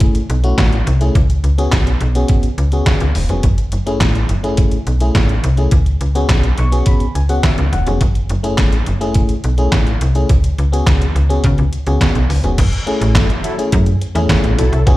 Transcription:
Already playing: fm electric piano A3 C#4 E4 G#4
0.00 kick, closed hi-hat
0.15 closed hi-hat
0.30 fm bass B1, closed hi-hat
0.43 fm electric piano A3 C#4 E4 F#4, closed hi-hat
0.58 fm bass A1, kick, snare, clap, closed hi-hat
0.72 closed hi-hat
0.87 fm bass C2, closed hi-hat
1.01 fm electric piano A3 C#4 E4 G#4, closed hi-hat
1.15 fm bass C#2, kick, closed hi-hat
1.30 closed hi-hat
1.44 fm bass C#2, closed hi-hat
1.58 fm electric piano B3 C#4 F#4 G#4, closed hi-hat
1.72 fm bass B1, kick, snare, clap, closed hi-hat
1.87 closed hi-hat
2.01 fm bass B1, closed hi-hat
2.15 fm electric piano B3 C#4 F#4 G#4, closed hi-hat
2.28 kick, closed hi-hat
2.43 closed hi-hat
2.58 fm bass C#2, closed hi-hat
2.72 fm electric piano B3 C#4 F#4 G#4, closed hi-hat
2.86 kick, snare, clap, closed hi-hat
3.00 fm bass C#2, closed hi-hat
3.15 fm bass E1, open hi-hat
3.29 fm bass F1, fm electric piano B3 C#4 F#4 G#4, closed hi-hat
3.43 fm bass F#1, kick, closed hi-hat
3.58 closed hi-hat
3.72 fm bass F#1, closed hi-hat
3.86 fm electric piano A3 C#4 E4 G#4, closed hi-hat
4.01 fm bass A1, kick, snare, clap, closed hi-hat
4.15 closed hi-hat
4.29 fm bass F#1, closed hi-hat
4.43 fm electric piano A3 C#4 E4 G#4, closed hi-hat
4.57 kick, closed hi-hat
4.71 closed hi-hat
4.87 fm bass B1, closed hi-hat
5.00 fm electric piano A3 C#4 E4 G#4, closed hi-hat
5.15 fm bass A1, kick, snare, clap, closed hi-hat
5.29 closed hi-hat
5.44 fm bass C2, closed hi-hat
5.57 fm electric piano A3 C#4 E4 G#4, closed hi-hat
5.71 fm bass C#2, kick, closed hi-hat
5.86 closed hi-hat
6.01 fm bass C#2, closed hi-hat
6.15 fm electric piano B3 C#4 F#4 G#4, closed hi-hat
6.29 fm bass B1, kick, snare, clap, closed hi-hat
6.44 closed hi-hat
6.58 fm bass B1, fm electric piano C#6, closed hi-hat
6.72 fm electric piano B3 C#4 F#4 G#4, closed hi-hat
6.86 fm electric piano B5, kick, closed hi-hat
7.00 closed hi-hat
7.15 fm bass C#2, fm electric piano G#5, closed hi-hat
7.29 fm electric piano B3 C#4 F#4 G#4 F#5, closed hi-hat
7.43 fm electric piano E5, kick, snare, clap, closed hi-hat
7.58 fm bass C#2, closed hi-hat
7.72 fm bass E1, fm electric piano F#5, closed hi-hat
7.86 fm bass F1, fm electric piano B3 C#4 F#4 G#4, closed hi-hat
8.01 fm bass F#1, kick, closed hi-hat
8.15 closed hi-hat
8.29 fm bass F#1, closed hi-hat
8.43 fm electric piano A3 C#4 E4 G#4, closed hi-hat
8.58 fm bass A1, kick, snare, clap, closed hi-hat
8.72 closed hi-hat
8.86 fm bass F#1, closed hi-hat
9.01 fm electric piano A3 C#4 E4 G#4, closed hi-hat
9.14 kick, closed hi-hat
9.29 closed hi-hat
9.44 fm bass B1, closed hi-hat
9.58 fm electric piano A3 C#4 E4 G#4, closed hi-hat
9.72 fm bass A1, kick, snare, clap, closed hi-hat
9.87 closed hi-hat
10.01 fm bass C2, closed hi-hat
10.15 fm electric piano A3 C#4 E4 G#4, closed hi-hat
10.29 fm bass C#2, kick, closed hi-hat
10.44 closed hi-hat
10.58 fm bass C#2, closed hi-hat
10.72 fm electric piano B3 C#4 F#4 G#4, closed hi-hat
10.87 fm bass C#2, kick, snare, clap, closed hi-hat
11.02 closed hi-hat
11.15 fm bass C#2, closed hi-hat
11.29 fm electric piano B3 C#4 F#4 G#4, closed hi-hat
11.44 fm bass C#3, kick, closed hi-hat
11.58 fm bass C#2, closed hi-hat
11.73 closed hi-hat
11.87 fm bass C#2, fm electric piano B3 C#4 F#4 G#4, closed hi-hat
12.01 kick, snare, clap, closed hi-hat
12.15 fm bass B1, closed hi-hat
12.30 fm bass C#2, open hi-hat
12.44 fm bass F1, fm electric piano B3 C#4 F#4 G#4, closed hi-hat
12.58 fm bass F#1, kick, closed hi-hat, crash
12.73 closed hi-hat
12.87 fm electric piano A3 C#4 E4 G#4, closed hi-hat
13.01 fm bass A1, closed hi-hat
13.15 fm bass F#1, analog polysynth F#3 E4 A4, kick, snare, clap, closed hi-hat
13.30 closed hi-hat
13.43 analog polysynth F#3 E4 A4, closed hi-hat
13.58 fm electric piano A3 C#4 E4 G#4, closed hi-hat
13.72 fm bass F#2, kick, closed hi-hat
13.86 closed hi-hat
14.01 closed hi-hat
14.15 fm bass E2, fm electric piano A3 C#4 E4 G#4, closed hi-hat
14.29 kick, snare, clap, closed hi-hat
14.44 fm bass A1, closed hi-hat
14.57 fm bass B1, analog polysynth F#3 E4 A4, closed hi-hat
14.72 fm bass C2, closed hi-hat
14.86 fm bass C#2, fm electric piano B3 C#4 F#4 G#4, kick, closed hi-hat

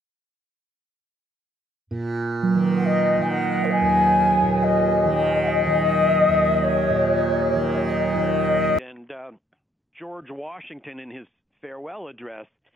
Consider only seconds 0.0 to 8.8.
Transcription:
1.91 tanpura A#2
2.43 singing bowl F#3
2.55 tanpura D#3
2.77 native american-style wooden flute F#5
2.85 native american-style wooden flute D#5
3.17 tanpura D#3
3.22 native american-style wooden flute G#5
3.29 native american-style wooden flute F#5
3.64 native american-style wooden flute A#4
3.71 native american-style wooden flute G#5
3.81 tanpura D#2
4.43 tanpura A#2
4.63 native american-style wooden flute D#5
5.05 tanpura D#3
5.40 native american-style wooden flute F#5
5.47 native american-style wooden flute D#5
5.65 tanpura D#3
6.28 tanpura D#2
6.64 native american-style wooden flute C#5
6.90 tanpura A#2
7.53 tanpura D#3
7.88 native american-style wooden flute D#5
8.15 tanpura D#3
8.75 tanpura D#2

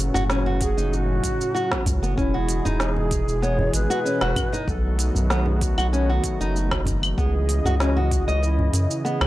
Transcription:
Already playing: analog synth bass F#1, analog synth pad A2 C#3 F#3 C#4 F#4, singing bowl C#4 C#5, native american-style wooden flute A4
0.14 analog synth bass F#1, nylon-string guitar F#4, djembe slap, djembe bass, shaker
0.30 nylon-string guitar C#4, snare, shaker
0.46 nylon-string guitar F#4, djembe tone
0.61 native american-style wooden flute G#4, kick, open hi-hat, shaker
0.77 analog synth bass F#1, nylon-string guitar D#4, shaker
0.93 native american-style wooden flute F#4, shaker
1.24 kick, open hi-hat, shaker
1.40 djembe tone, shaker
1.55 nylon-string guitar F#4, djembe slap, shaker
1.71 nylon-string guitar B3, kick, snare
1.86 analog synth bass C#2, kick, open hi-hat, djembe slap, djembe tone, djembe bass, shaker
2.02 analog synth bass F#1, nylon-string guitar B3, shaker
2.17 analog synth bass E1, analog synth pad B2 E3 G#3 G#4, nylon-string guitar C#4, native american-style wooden flute E4, kick, shaker
2.34 nylon-string guitar F#4
2.49 open hi-hat, shaker
2.65 analog synth bass E1, nylon-string guitar D#4, djembe slap, djembe tone, djembe bass, shaker
2.80 native american-style wooden flute G#4, snare, shaker
2.97 djembe tone
3.11 kick, open hi-hat, shaker
3.28 analog synth bass E1, shaker
3.42 nylon-string guitar B3, native american-style wooden flute C#5, djembe slap, shaker
3.59 djembe bass
3.74 analog synth bass G#1, native american-style wooden flute B4, open hi-hat, shaker
3.90 nylon-string guitar F#4, shaker
4.05 nylon-string guitar C#4, shaker
4.21 analog synth bass E1, nylon-string guitar F#4, snare, djembe slap, claves
4.36 kick, open hi-hat, djembe tone, djembe bass, claves, shaker
4.53 nylon-string guitar D#4, djembe slap, djembe tone, shaker
4.68 analog synth bass B1, analog synth pad D#3 F#3 A3 B3 F#4, native american-style wooden flute A4, kick, shaker
4.99 open hi-hat, shaker
5.15 analog synth bass B1, djembe slap, djembe bass, shaker
5.30 nylon-string guitar B3, native american-style wooden flute G#4, snare, shaker
5.46 djembe tone
5.61 native american-style wooden flute F#4, kick, open hi-hat, shaker
5.78 analog synth bass B1, nylon-string guitar F#4, claves, shaker
5.93 nylon-string guitar C#4, shaker
6.10 nylon-string guitar F#4
6.24 kick, open hi-hat, shaker
6.40 analog synth bass F#1, nylon-string guitar D#4, djembe tone, shaker
6.56 shaker
6.71 kick, snare, claves
6.85 kick, open hi-hat, djembe slap, djembe tone, djembe bass, shaker
7.03 claves, shaker
7.17 analog synth bass C#2, analog synth pad C#3 E3 D#5, nylon-string guitar B3, native american-style wooden flute G#4, kick, shaker
7.49 open hi-hat, shaker
7.65 analog synth bass C#2, nylon-string guitar F#4, djembe slap, djembe tone, djembe bass, shaker
7.80 nylon-string guitar C#4, native american-style wooden flute F#4, snare, shaker
7.97 nylon-string guitar F#4, djembe tone
8.11 kick, open hi-hat, shaker
8.27 analog synth bass C#2, nylon-string guitar D#5, shaker
8.42 native american-style wooden flute E4, djembe slap, shaker
8.59 djembe bass
8.73 analog synth bass F#2, open hi-hat, shaker
8.91 shaker
9.05 nylon-string guitar B3, native american-style wooden flute G#4, shaker
9.21 analog synth bass C#2, snare, djembe slap, claves

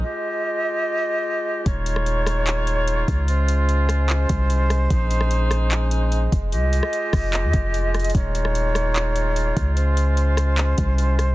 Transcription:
Already playing: woodwind section G#3
0.04 woodwind section F4 G4 D#5
1.66 808-style bass D#1, woodwind section G#3 D#4 F4 C#5, kick, closed hi-hat
1.86 closed hi-hat
1.96 cross-stick
2.06 closed hi-hat
2.27 cross-stick, closed hi-hat
2.47 clap, closed hi-hat
2.67 closed hi-hat
2.88 closed hi-hat
3.08 808-style bass C#2, kick, closed hi-hat
3.28 woodwind section G#3 C#4 C5, closed hi-hat
3.48 closed hi-hat
3.69 closed hi-hat
3.89 cross-stick, closed hi-hat
4.09 clap, closed hi-hat
4.29 808-style bass C2, kick, closed hi-hat
4.50 closed hi-hat
4.70 cross-stick, closed hi-hat
4.90 808-style bass A#1, woodwind section C#4 D#4, kick, closed hi-hat
5.11 closed hi-hat
5.21 cross-stick
5.31 closed hi-hat
5.51 cross-stick, closed hi-hat
5.71 clap, closed hi-hat
5.91 closed hi-hat
6.12 closed hi-hat
6.32 808-style bass F1, kick, closed hi-hat
6.52 808-style bass C2, woodwind section F4 G4 D#5, closed hi-hat
6.73 closed hi-hat
6.83 cross-stick
6.93 closed hi-hat
7.13 808-style bass F1, kick, cross-stick, open hi-hat
7.33 clap, closed hi-hat
7.44 808-style bass F2
7.53 808-style bass F1, kick, closed hi-hat
7.74 closed hi-hat
7.94 cross-stick, closed hi-hat
8.00 closed hi-hat
8.04 closed hi-hat
8.10 closed hi-hat
8.15 808-style bass D#1, woodwind section D#4 F4 C#5, kick, closed hi-hat
8.35 closed hi-hat
8.45 cross-stick
8.55 closed hi-hat
8.75 cross-stick, closed hi-hat
8.96 clap, closed hi-hat
9.16 closed hi-hat
9.36 closed hi-hat
9.57 808-style bass C#2, kick, closed hi-hat
9.77 woodwind section C#4 C5, closed hi-hat
9.97 closed hi-hat
10.17 closed hi-hat
10.37 cross-stick, closed hi-hat
10.58 clap, closed hi-hat
10.78 808-style bass C2, kick, closed hi-hat
10.98 closed hi-hat
11.19 cross-stick, closed hi-hat

